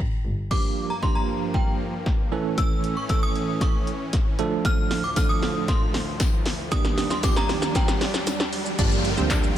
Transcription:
0.00 double bass A1, kick
0.25 double bass G1
0.51 supersaw synth G2 F3 A#3, tine electric piano F3 A#3 D4 G4, synth bell D6, kick, snare, crash, riser
0.90 synth bell A#5
1.02 tine electric piano F3 A#3 D4 G4, synth bell C6, kick, snare
1.15 synth bell A#5
1.54 synth bell G5, kick, snare
2.06 kick, snare
2.32 supersaw synth A2 E3 C#4, tine electric piano E3 A3 C#4 A4
2.58 synth bell E6, kick, snare, closed hi-hat
2.84 closed hi-hat
2.97 synth bell C#6
3.09 tine electric piano E3 A3 C#4 A4, synth bell E6, kick, snare, closed hi-hat
3.23 synth bell D#6
3.35 closed hi-hat
3.61 synth bell C#6, kick, snare, closed hi-hat
3.87 closed hi-hat
4.13 kick, snare, closed hi-hat
4.39 supersaw synth D2 A2 F3, tine electric piano F3 A3 D4 A4, closed hi-hat
4.65 synth bell F6, kick, snare, closed hi-hat
4.91 snare, open hi-hat
5.04 synth bell D6
5.16 tine electric piano F3 A3 D4 A4, synth bell F6, kick, snare, closed hi-hat, tambourine
5.29 synth bell D#6
5.43 snare, open hi-hat
5.68 synth bell C6, kick, snare, closed hi-hat
5.94 snare, open hi-hat
6.20 kick, snare, closed hi-hat, tambourine
6.46 snare, open hi-hat
6.71 supersaw synth D#2 G3 D4, tine electric piano D#3 A#3 D4 G4, synth bell D#6, kick, snare, closed hi-hat, shaker
6.85 snare, shaker
6.98 snare, open hi-hat, shaker
7.10 synth bell C6, snare, shaker
7.23 tine electric piano D#3 A#3 D4 G4, synth bell D6, kick, snare, closed hi-hat, tambourine, shaker
7.36 synth bell A#5, snare, shaker
7.49 snare, open hi-hat, shaker
7.62 snare, shaker
7.75 synth bell G5, kick, snare, closed hi-hat, shaker
7.88 snare, shaker
8.01 snare, open hi-hat, shaker
8.14 snare, shaker
8.27 snare, closed hi-hat, tambourine, shaker
8.40 snare, shaker
8.53 open hi-hat, shaker
8.66 shaker
8.79 double bass G1, tine electric piano F3 G3 A#3 D4 G4, synth pluck D4 D5, supersaw synth F4 A#4 G5, kick, closed hi-hat, crash, downlifter, shaker
8.92 shaker
9.05 open hi-hat, shaker
9.17 double bass D2, tine electric piano F3 G3 A#3 D4 G4, synth pluck C4 C5, shaker
9.30 synth pluck D4 D5, kick, snare, clap, closed hi-hat, tambourine, shaker
9.43 shaker

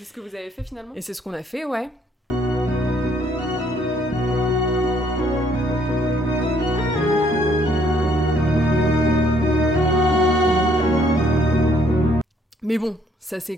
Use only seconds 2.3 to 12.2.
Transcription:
Already playing: double bass section B1, felt piano B1 B3 D#4 F#4, cello section B2, clarinet F#4, french horn section F#4, violin section F#5 F#6, flute F#5
2.30 viola section B3 F#4, felt piano B3 D#4 F#4
2.48 viola section D#4 B4
2.66 felt piano F#2, viola section B3 F#4, french horn section D#4, clarinet D#4, flute D#5, violin section D#5 D#6
2.85 viola section D#4 B4
3.03 viola section B3 F#4, felt piano B3 D#4 F#4
3.20 viola section D#4 B4, clarinet E4, french horn section E4, flute E5, violin section E5 E6
3.39 viola section B3 F#4, felt piano B3 D#4 F#4, french horn section F#4, clarinet F#4, flute F#5, violin section F#5 F#6
3.57 viola section D#4 B4, french horn section E4, clarinet E4, violin section E5 E6, flute E5
3.75 viola section B3 F#4, felt piano B3 D#4 F#4, french horn section D#4, clarinet D#4, violin section D#5 D#6, flute D#5
3.93 viola section D#4 B4
4.11 felt piano B1, double bass section B1, cello section B2, viola section B3 F#4, french horn section F#4, clarinet F#4, violin section F#5 F#6, flute F#5
4.30 viola section D#4 B4
4.47 viola section B3 F#4, felt piano B3 D#4 F#4
4.65 viola section D#4 B4
4.82 viola section B3 F#4, felt piano B3 D#4 F#4
5.00 viola section D#4 B4
5.18 felt piano B3 D#4 F#4, viola section B3 F#4, french horn section C#4, clarinet C#4, flute C#5, violin section C#5 C#6
5.34 viola section D#4 B4
5.53 felt piano F#2, viola section B3 F#4, french horn section D#4, clarinet D#4, flute D#5, violin section D#5 D#6
5.69 viola section D#4 B4
5.88 viola section B3 F#4, felt piano B3 D#4 F#4
6.06 viola section D#4 B4
6.23 viola section B3 F#4, felt piano B3 D#4 F#4, clarinet D#4, french horn section D#4, flute D#5, violin section D#5 D#6
6.41 viola section D#4 B4, clarinet E4, french horn section E4, flute E5, violin section E5 E6
6.59 felt piano B3 D#4 F#4, viola section B3 F#4, clarinet F#4, french horn section F#4, flute F#5, violin section F#5 F#6
6.77 viola section D#4 B4, clarinet A#4, french horn section A#4, violin section A#5 A#6, flute A#5
6.94 felt piano D#2, cello section D#2, double bass section D#2, viola section F#3 F#4, clarinet G#4, french horn section G#4, flute G#5, violin section G#5 G#6
7.13 viola section A#3 D#4
7.30 viola section F#3 F#4, felt piano A#3 D#4 F#4
7.48 viola section A#3 D#4
7.64 viola section F#3 F#4, felt piano A#3 D#4 F#4, clarinet F#4, french horn section F#4, flute F#5, violin section F#5 F#6
7.83 viola section A#3 D#4
8.01 viola section F#3 F#4, felt piano A#3 D#4 F#4
8.18 viola section A#3 D#4
8.35 felt piano A#2, viola section F#3 F#4, clarinet D#4, french horn section D#4, violin section D#5 D#6, flute D#5
8.54 viola section A#3 D#4
8.70 viola section F#3 F#4, felt piano A#3 D#4 F#4
8.87 viola section A#3 D#4
9.05 viola section F#3 F#4, felt piano A#3 D#4 F#4
9.22 viola section A#3 D#4
9.40 viola section F#3 F#4, felt piano A#3 D#4 F#4, french horn section D#4, clarinet D#4, flute D#5, violin section D#5 D#6
9.57 viola section A#3 D#4
9.74 felt piano D#2, double bass section D#2, cello section D#2, viola section F#3 F#4, french horn section F#4, clarinet F#4, flute F#5, violin section F#5 F#6
9.91 viola section A#3 D#4
10.10 viola section F#3 F#4, felt piano A#3 D#4 F#4
10.27 viola section A#3 D#4
10.46 viola section F#3 F#4, felt piano A#3 D#4 F#4
10.63 viola section A#3 D#4
10.80 viola section F#3 F#4, felt piano A#3 D#4 F#4, french horn section C#4, clarinet C#4, flute C#5, violin section C#5 C#6
10.98 viola section A#3 D#4
11.16 felt piano A#2, viola section F#3 F#4, french horn section D#4, clarinet D#4, violin section D#5 D#6, flute D#5
11.33 viola section A#3 D#4
11.51 viola section F#3 F#4, felt piano A#3 D#4 F#4
11.68 viola section A#3 D#4
11.86 viola section F#3 F#4, felt piano A#3 D#4 F#4
12.03 viola section A#3 D#4

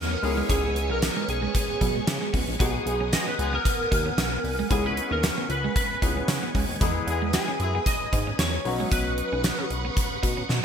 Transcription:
Already playing: analog synth bass E2, grand piano G#3 B3 D#4 E4 G#4, string machine B3 C#5 G#5 D#6, lead electric guitar A#4
0.11 muted clean electric guitar stroke
0.22 analog synth bass C#2, grand piano G#3 B3 C#4 D#4 G#4, string machine C#6, open hi-hat
0.30 grand piano E4
0.37 clean electric guitar G#3
0.49 analog synth bass C#2, clean electric guitar C#4, lead electric guitar G#4, kick, closed hi-hat
0.65 lead electric guitar G#4
0.75 muted clean electric guitar stroke, closed hi-hat
0.90 analog synth bass B1, clean electric guitar B3, lead electric guitar A#4
1.02 snare, closed hi-hat, tambourine
1.16 clean electric guitar G#3
1.28 analog synth bass B1, lead electric guitar G#4, muted clean electric guitar stroke, closed hi-hat
1.42 clean electric guitar G#3
1.55 lead electric guitar G#4, muted clean electric guitar stroke, kick, closed hi-hat
1.81 analog synth bass B2, clean electric guitar F#3, kick, closed hi-hat
1.95 clean electric guitar G#3
2.07 analog synth bass C#3, muted clean electric guitar stroke, snare, closed hi-hat, tambourine
2.21 clean electric guitar G#3
2.33 analog synth bass C#2, clean electric guitar B3, kick, open hi-hat
2.48 analog synth bass A#1
2.59 analog synth bass B1, grand piano G#3 B3 D#4 F#4 G#4, clean electric guitar B3, lead electric guitar G#4, string machine F#5 G#5 D#6, kick, closed hi-hat
2.86 analog synth bass B1, horn section G#3 B3 D#4 G#4, muted clean electric guitar stroke, closed hi-hat
3.01 clean electric guitar C#4
3.13 horn section G#3 B3 D#4 G#4, lead electric guitar D#5, snare, closed hi-hat, tambourine
3.27 clean electric guitar C#4, lead electric guitar B4
3.39 analog synth bass C#2, horn section G#3 B3 D#4 G#4, muted clean electric guitar stroke, closed hi-hat
3.53 clean electric guitar B3, lead electric guitar A#4
3.65 muted clean electric guitar stroke, kick, closed hi-hat
3.91 analog synth bass D#2, clean electric guitar D#4, kick, closed hi-hat
4.06 clean electric guitar C#4
4.18 analog synth bass B1, clean electric guitar B3, snare, closed hi-hat, tambourine
4.33 muted clean electric guitar stroke
4.44 analog synth bass C2, open hi-hat
4.59 clean electric guitar G#3
4.70 analog synth bass C#2, grand piano G#3 B3 C#4 E4 G#4, clean electric guitar C#4, lead electric guitar G#4, string machine C#6, kick, closed hi-hat
4.86 lead electric guitar B4
4.97 muted clean electric guitar stroke, closed hi-hat
5.11 analog synth bass D#2, clean electric guitar B3, lead electric guitar A#4
5.23 snare, closed hi-hat, tambourine
5.37 clean electric guitar B3
5.49 analog synth bass C#2, lead electric guitar B4, muted clean electric guitar stroke, closed hi-hat
5.64 clean electric guitar G#3
5.76 lead electric guitar B4, muted clean electric guitar stroke, kick, closed hi-hat
6.02 analog synth bass C#2, grand piano G#3 B3 C#4 E4 G#4, clean electric guitar D#4, kick, closed hi-hat
6.17 clean electric guitar C#4
6.28 analog synth bass C#3, muted clean electric guitar stroke, snare, closed hi-hat, tambourine
6.43 clean electric guitar B3
6.55 analog synth bass C#2, clean electric guitar G#3, kick, open hi-hat
6.69 analog synth bass D#2
6.80 analog synth bass E2, clean electric guitar E3, grand piano G#3 B3 D#4 E4 G#4, string machine B4 D#6, kick, closed hi-hat
7.07 analog synth bass E2, horn section G#3 E4 G#4, muted clean electric guitar stroke, closed hi-hat
7.22 clean electric guitar G#3
7.33 horn section G#3 E4 G#4, lead electric guitar G#4, snare, closed hi-hat, tambourine
7.48 clean electric guitar C#4
7.60 analog synth bass F#2, horn section G#3 E4 G#4, muted clean electric guitar stroke, closed hi-hat
7.75 clean electric guitar B3
7.86 lead electric guitar D#5, muted clean electric guitar stroke, kick, closed hi-hat
8.13 analog synth bass G#2, clean electric guitar D#4, kick, closed hi-hat
8.27 clean electric guitar C#4
8.39 analog synth bass E2, clean electric guitar B3, lead electric guitar C#5, snare, closed hi-hat, tambourine
8.54 muted clean electric guitar stroke
8.65 analog synth bass B1, grand piano F#3 B3 C#4 D#4 F#4, string machine B4 F#5 C#6 D#6, open hi-hat
8.80 clean electric guitar G#3
8.91 analog synth bass B1, clean electric guitar B3, lead electric guitar B4, kick, closed hi-hat
9.18 muted clean electric guitar stroke, closed hi-hat
9.32 analog synth bass B1, clean electric guitar C#4
9.44 snare, closed hi-hat, tambourine
9.59 clean electric guitar C#4
9.70 analog synth bass B1, muted clean electric guitar stroke, closed hi-hat
9.85 clean electric guitar B3
9.96 muted clean electric guitar stroke, kick, closed hi-hat
10.23 analog synth bass B2, clean electric guitar D#4, kick, closed hi-hat
10.37 clean electric guitar C#4
10.49 analog synth bass B2, muted clean electric guitar stroke, snare

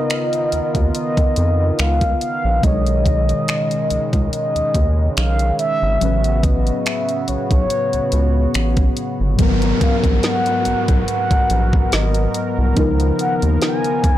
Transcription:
Already playing: synth keys C#3 B3 D#4 F4 A#4, analog synth pad D#3 B3 F4 A#4, soft synth lead D#5
0.10 finger snap, closed hi-hat
0.33 closed hi-hat
0.52 analog synth bass D#2, closed hi-hat
0.75 analog synth bass D#2, kick, closed hi-hat
0.95 soft synth lead D#5, closed hi-hat
1.17 analog synth bass F2, kick, closed hi-hat
1.36 analog synth bass F2, closed hi-hat
1.79 analog synth bass C#2, soft synth lead F5, finger snap, closed hi-hat
2.01 kick, closed hi-hat
2.21 soft synth lead F5, closed hi-hat
2.45 analog synth bass A#1
2.60 analog synth bass B1, synth keys B2 G#3 D4, analog synth pad C#3 D#3 G#3, soft synth lead D#5, kick, closed hi-hat
2.67 synth keys C#5
2.71 synth keys D#3
2.86 closed hi-hat
3.06 kick, closed hi-hat
3.29 closed hi-hat
3.48 finger snap, closed hi-hat
3.71 closed hi-hat
3.90 analog synth bass C#2, closed hi-hat
4.13 analog synth bass C#2, kick, closed hi-hat
4.33 soft synth lead D#5, closed hi-hat
4.56 analog synth bass D#2, closed hi-hat
4.75 analog synth bass D#2, kick, closed hi-hat
5.17 analog synth bass B1, soft synth lead F5, finger snap, closed hi-hat
5.39 closed hi-hat
5.59 soft synth lead E5, closed hi-hat
5.82 analog synth bass G#1
5.99 analog synth bass A1, synth keys A2 F#3 C#4, analog synth pad B3 F#4, closed hi-hat
6.04 synth keys B4
6.24 closed hi-hat
6.43 soft synth lead D#5, kick, closed hi-hat
6.67 closed hi-hat
6.86 soft synth lead E5, finger snap, closed hi-hat
7.09 closed hi-hat
7.28 analog synth bass B1, soft synth lead C#5, closed hi-hat
7.51 analog synth bass B1, soft synth lead C#5, kick, closed hi-hat
7.70 closed hi-hat
7.93 analog synth bass C#2, closed hi-hat
8.12 analog synth bass C#2, closed hi-hat
8.54 analog synth bass A1, finger snap, closed hi-hat
8.77 kick, closed hi-hat
8.97 closed hi-hat
9.20 analog synth bass G1
9.36 analog synth bass G#1, synth keys G#2 F#3, analog synth pad B3 F#4 A#4, kick, closed hi-hat, downlifter
9.40 synth keys B3 A#4
9.62 closed hi-hat
9.81 soft synth lead F5, kick, closed hi-hat
10.04 analog synth bass A#1, kick, closed hi-hat
10.23 soft synth lead F#5, snare, closed hi-hat
10.46 closed hi-hat
10.65 analog synth bass B1, closed hi-hat
10.88 analog synth bass B1, kick, closed hi-hat
11.08 soft synth lead F#5, closed hi-hat
11.31 analog synth bass A#1, kick, closed hi-hat
11.50 analog synth bass A#1, closed hi-hat
11.73 kick
11.92 analog synth bass G#1, soft synth lead D#5, snare, closed hi-hat
12.14 closed hi-hat
12.34 closed hi-hat
12.58 analog synth bass C2
12.74 analog synth bass C#2, synth keys C#3 B3 D#4, analog synth pad D#3 F3 B3, kick, closed hi-hat
12.79 synth keys F3 A#4
13.00 closed hi-hat
13.19 soft synth lead F#5, closed hi-hat
13.42 analog synth bass D#2, closed hi-hat
13.62 soft synth lead G#5, snare, closed hi-hat
13.84 closed hi-hat
14.04 analog synth bass F2, kick, closed hi-hat

